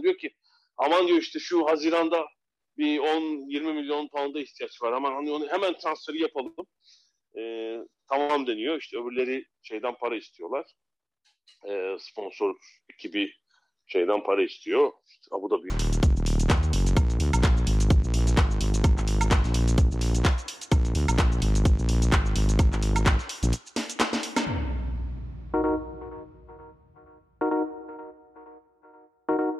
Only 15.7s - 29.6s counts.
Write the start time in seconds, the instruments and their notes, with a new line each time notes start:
15.70 wobble bass D#1
15.79 closed hi-hat, open hi-hat
15.93 closed hi-hat, shaker
16.03 wobble bass F#1, kick, closed hi-hat, shaker
16.16 wobble bass D#1, shaker
16.26 open hi-hat
16.40 closed hi-hat, shaker
16.50 wobble bass D#2, kick, snare, clap, closed hi-hat, shaker
16.63 closed hi-hat, shaker
16.73 wobble bass F#1, closed hi-hat, open hi-hat
16.86 closed hi-hat, shaker
16.97 wobble bass A#1, kick, closed hi-hat, high woodblock, shaker
17.10 closed hi-hat, shaker
17.20 wobble bass D2, closed hi-hat, open hi-hat
17.33 wobble bass A#1, closed hi-hat, high woodblock, shaker
17.43 kick, snare, clap, closed hi-hat, shaker
17.57 shaker
17.67 wobble bass G#1, closed hi-hat, open hi-hat
17.80 closed hi-hat, shaker
17.90 kick, closed hi-hat, shaker
18.04 wobble bass A#1, shaker
18.14 closed hi-hat, open hi-hat
18.27 snare, closed hi-hat, shaker
18.37 wobble bass G#1, kick, snare, clap, closed hi-hat, shaker
18.51 shaker
18.61 wobble bass G#1, closed hi-hat, open hi-hat
18.74 closed hi-hat, shaker
18.84 kick, closed hi-hat, high woodblock, shaker
18.97 wobble bass G#1, clap, shaker
19.08 closed hi-hat, open hi-hat
19.21 closed hi-hat, high woodblock, shaker
19.31 kick, snare, clap, closed hi-hat, shaker
19.44 wobble bass A#1, snare, shaker
19.54 closed hi-hat, open hi-hat
19.68 closed hi-hat, shaker
19.78 kick, closed hi-hat, shaker
19.91 wobble bass A#1, shaker
20.01 open hi-hat
20.15 closed hi-hat, shaker
20.25 kick, snare, clap, closed hi-hat, shaker
20.38 closed hi-hat, shaker
20.48 closed hi-hat, open hi-hat
20.61 closed hi-hat, shaker
20.71 wobble bass A#1, kick, closed hi-hat, high woodblock, shaker
20.85 closed hi-hat, shaker
20.95 wobble bass D2, closed hi-hat, open hi-hat
21.08 wobble bass A#1, closed hi-hat, high woodblock, shaker
21.18 kick, snare, clap, closed hi-hat, shaker
21.32 shaker
21.42 wobble bass G#1, closed hi-hat, open hi-hat
21.55 closed hi-hat, shaker
21.65 kick, closed hi-hat, shaker
21.79 wobble bass A#1, shaker
21.89 closed hi-hat, open hi-hat
22.02 closed hi-hat, shaker
22.12 wobble bass G#1, kick, clap, closed hi-hat, shaker
22.26 shaker
22.36 wobble bass G#1, closed hi-hat, open hi-hat
22.49 closed hi-hat, shaker
22.59 kick, closed hi-hat, high woodblock, shaker
22.72 wobble bass G#1, clap, shaker
22.83 closed hi-hat, open hi-hat
22.96 closed hi-hat, high woodblock, shaker
23.06 kick, snare, clap, closed hi-hat, shaker
23.19 snare, shaker
23.29 closed hi-hat, open hi-hat
23.43 wobble bass A#1, closed hi-hat, shaker
23.53 closed hi-hat, shaker
23.67 shaker
23.76 snare, open hi-hat
23.90 closed hi-hat, shaker
24.00 snare, clap, closed hi-hat, shaker
24.13 snare, closed hi-hat, shaker
24.23 closed hi-hat, open hi-hat
24.36 snare, closed hi-hat, high woodblock, shaker
24.47 impact
25.54 synth stab D#4 F#4 A#4
25.64 synth stab D#4 F#4 A#4
27.41 synth stab D#4 F#4 A#4
27.51 synth stab D#4 F#4 A#4
29.29 synth stab D#4 F#4 A#4
29.39 synth stab D#4 F#4 A#4